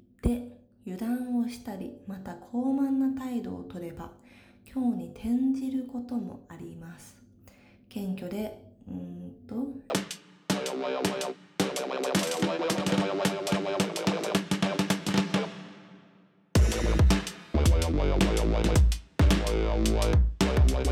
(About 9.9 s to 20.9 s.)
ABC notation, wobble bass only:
X:1
M:4/4
L:1/16
Q:"Swing 16ths" 1/4=109
K:Am
V:1 name="Wobble bass" clef=bass
z4 C,,6 z2 C,,4 | E,,3 E,,3 G,,2 G,,4 A,,,4 | z2 G,, z4 D,, z8 | A,,,2 A,,, z4 D,, E,,2 G,,,2 A,,,3 A,,, |
z3 G,, A,,,6 z2 C,,3 C,, |]